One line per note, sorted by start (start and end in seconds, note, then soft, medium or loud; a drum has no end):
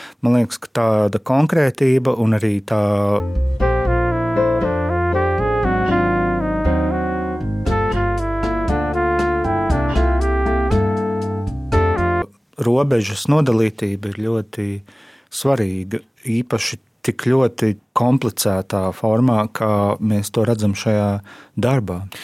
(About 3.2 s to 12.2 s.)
3.20 3.31 F2 medium
3.20 3.57 F3 soft
3.20 3.30 C4 medium
3.20 3.30 D#4 medium
3.20 3.31 A4 medium
3.20 3.32 A4 medium
3.35 3.58 C2 medium
3.59 3.83 A#1 medium
3.59 4.59 A#3 medium
3.59 4.32 D4 soft
3.59 3.89 G4 medium
3.59 4.32 A4 medium
3.59 4.32 C5 medium
3.85 4.57 A#1 medium
3.85 4.14 F4 medium
4.12 4.66 E4 loud
4.35 4.57 D4 medium
4.35 4.57 A4 medium
4.35 4.57 C5 medium
4.61 5.34 F2 medium
4.61 5.60 F3 soft
4.61 4.94 D4 soft
4.61 4.94 A4 medium
4.61 4.94 C5 medium
4.65 4.92 D4 medium
4.90 5.14 F4 medium
5.12 5.61 D4 medium
5.12 5.42 G4 medium
5.12 5.61 A4 medium
5.12 5.61 C5 medium
5.38 5.61 A1 medium
5.38 5.66 G#4 medium
5.63 5.86 G#1 medium
5.63 6.62 G#2 medium
5.63 5.84 F#3 medium
5.63 5.84 C4 medium
5.63 5.84 D4 medium
5.63 5.89 F#4 loud
5.88 6.60 G#1 medium
5.88 6.60 F#3 medium
5.88 6.60 C4 medium
5.88 6.60 D4 medium
5.88 6.43 F4 loud
6.41 6.93 D#4 medium
6.65 7.37 D#2 medium
6.65 7.64 D#3 medium
6.65 7.33 F#3 medium
6.65 7.33 C4 medium
6.65 7.33 D4 medium
6.65 7.88 C5 medium
6.91 7.42 F#4 medium
7.40 7.64 G#1 medium
7.65 7.90 G1 medium
7.65 8.65 G3 soft
7.65 8.16 A#3 soft
7.65 8.17 F4 soft
7.65 8.17 A4 medium
7.65 kick medium
7.65 cross-stick medium
7.65 closed hi-hat soft
7.70 7.92 A4 loud
7.92 8.64 G1 medium
7.92 8.21 F4 medium
7.92 closed hi-hat soft
8.17 8.71 E4 loud
8.17 closed hi-hat soft
8.42 8.64 A#3 medium
8.42 8.64 F4 soft
8.42 8.64 A4 medium
8.42 kick soft
8.42 cross-stick medium
8.42 closed hi-hat soft
8.68 9.40 D2 medium
8.68 9.67 D3 soft
8.68 9.15 A#3 soft
8.68 8.94 D4 medium
8.68 9.15 F4 medium
8.68 9.15 A4 medium
8.68 kick medium
8.68 closed hi-hat soft
8.93 9.47 F4 loud
8.93 closed hi-hat soft
9.19 9.67 A#3 medium
9.19 9.67 F4 soft
9.19 9.68 A4 soft
9.19 cross-stick medium
9.19 closed hi-hat soft
9.44 9.68 G1 medium
9.44 9.73 E4 medium
9.44 9.91 G5 soft
9.44 kick soft
9.44 closed hi-hat soft
9.70 9.93 C2 medium
9.70 10.69 C3 medium
9.70 9.91 A#3 medium
9.70 9.95 D4 medium
9.70 9.91 E4 medium
9.70 9.91 A4 soft
9.70 kick medium
9.70 closed hi-hat soft
9.95 10.67 C2 medium
9.95 10.42 A#3 medium
9.95 10.42 E4 medium
9.95 10.22 F4 medium
9.95 10.42 A4 medium
9.95 cross-stick medium
9.95 closed hi-hat soft
10.20 10.72 G4 loud
10.20 closed hi-hat soft
10.45 10.67 A#3 medium
10.45 10.67 E4 medium
10.45 10.67 A4 medium
10.45 kick soft
10.45 closed hi-hat soft
10.70 11.70 G2 soft
10.70 11.43 G2 medium
10.70 11.39 A#3 medium
10.70 11.39 E4 soft
10.70 11.47 A4 medium
10.70 11.39 A4 medium
10.70 kick medium
10.70 cross-stick medium
10.70 closed hi-hat soft
10.97 closed hi-hat soft
11.22 closed hi-hat soft
11.47 11.70 C2 medium
11.47 kick soft
11.47 closed hi-hat soft
11.72 11.96 F2 medium
11.72 12.22 F3 medium
11.72 12.22 A3 medium
11.72 12.22 D4 medium
11.72 12.22 G4 medium
11.72 11.98 A4 loud
11.72 kick medium
11.72 cross-stick medium
11.72 closed hi-hat soft
11.97 12.22 F2 medium
11.97 12.22 F4 medium
11.97 closed hi-hat soft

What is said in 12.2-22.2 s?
robežas nodalītība ir ļoti svarīga. Īpaši tik ļoti komplicētā formā, kā mēs to redzam šajā darbā.